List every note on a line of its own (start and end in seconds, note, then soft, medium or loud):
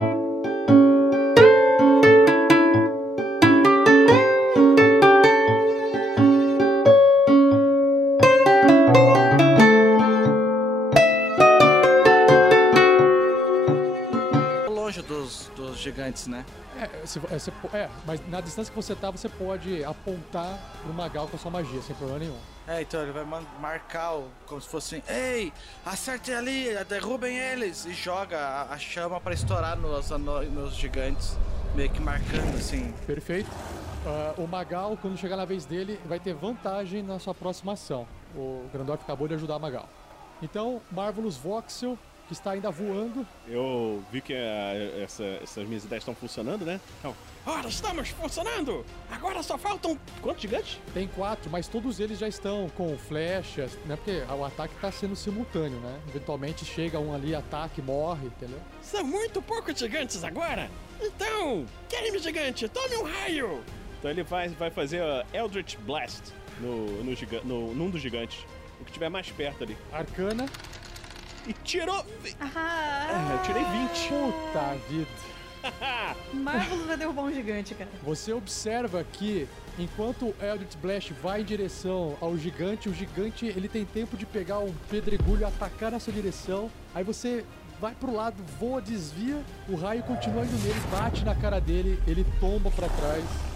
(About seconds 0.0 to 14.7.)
0.00 0.61 A2 medium
0.00 0.68 C#4 medium
0.00 0.11 E4 medium
0.00 1.38 A4 medium
0.44 1.12 G4 medium
0.68 1.30 A2 medium
0.68 1.79 C#4 medium
1.12 1.41 G4 medium
1.37 1.99 A2 medium
1.37 6.84 A4 medium
1.37 2.02 C5 medium
1.79 3.42 C#4 medium
2.03 2.67 A2 medium
2.03 2.25 A4 medium
2.27 2.48 E4 medium
2.50 2.85 E4 medium
2.74 3.36 A2 medium
3.18 4.11 G4 medium
3.42 4.04 A2 medium
3.42 3.86 C#4 medium
3.42 3.63 E4 loud
3.65 3.86 G4 medium
3.86 4.14 C#4 medium
3.86 4.08 A4 medium
4.08 4.73 A2 medium
4.08 5.89 G4 medium
4.08 4.58 C5 medium
4.55 6.16 C#4 medium
4.55 4.74 A#4 medium
4.77 5.42 A2 medium
4.77 4.99 A4 medium
5.02 5.23 G4 medium
5.24 6.56 A4 medium
5.47 6.09 A2 medium
5.94 6.58 G4 medium
6.17 6.78 A2 medium
6.17 6.81 C#4 medium
6.60 6.80 G4 medium
6.85 7.47 A2 medium
6.85 9.54 C#5 medium
7.27 8.61 C#4 medium
7.51 8.14 A2 medium
8.19 8.82 A2 medium
8.19 8.43 C5 medium
8.46 8.66 G4 medium
8.62 9.53 C#4 soft
8.68 8.89 E4 medium
8.87 9.30 B2 medium
8.94 9.13 C5 medium
9.15 9.35 G4 medium
9.31 9.56 C#3 medium
9.39 9.58 E4 medium
9.56 10.19 D3 medium
9.56 13.08 A3 medium
9.56 9.99 C4 medium
9.56 10.24 A4 medium
9.99 11.61 C4 medium
10.25 10.88 D3 medium
10.92 11.55 D3 medium
10.92 11.38 E5 loud
11.38 12.04 F#4 medium
11.38 11.60 D#5 medium
11.60 12.24 D3 medium
11.60 12.71 C4 medium
11.60 11.82 D5 medium
11.83 12.05 C5 medium
12.05 12.27 F#4 medium
12.05 12.28 A4 medium
12.28 12.92 D3 medium
12.28 14.67 F#4 medium
12.28 12.51 C5 medium
12.51 12.73 A4 medium
12.72 14.08 C4 medium
12.72 14.67 F#4 medium
12.99 13.61 D3 medium
13.67 14.30 D3 medium
14.13 14.33 C4 medium
14.33 14.67 D3 medium
14.33 14.67 C4 medium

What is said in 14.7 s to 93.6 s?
longe dos, dos gigantes, né? É, se- é, po- é, mas na distância que você tá, você pode apontar pro Magal com a sua magia, sem problema nenhum. É, então ele vai marcar o, como se fosse assim, Ei, acertem ali, derrubem eles! E joga a, a chama pra estourar nos, nos gigantes, meio que marcando assim. Perfeito. Ah, o Magal, quando chegar na vez dele, vai ter vantagem na sua próxima ação. O Grandorf acabou de ajudar o Magal. Então, Marvelous Voxel, que está ainda voando. Eu vi que a- essa- essas minhas ideias estão funcionando, né? Então, Ora, estamos funcionando! Agora só faltam. quantos gigantes? Tem quatro, mas todos eles já estão com flechas, né? Porque o ataque está sendo simultâneo, né? Eventualmente chega um ali, ataque, morre, entendeu? São muito poucos gigantes agora! Então, querem gigante, tome um raio! Então ele vai, vai fazer a Eldritch Blast no, no, no, num dos gigantes. O que tiver mais perto ali. Arcana. E tirou. Ah, eu tirei 20. Puta vida. Marvelous vai derrubar um gigante, cara. Você observa que enquanto o Eldritch Blast vai em direção ao gigante, o gigante ele tem tempo de pegar um pedregulho e atacar na sua direção. Aí você vai pro lado, voa, desvia, o raio continua indo nele, bate na cara dele, ele tomba pra trás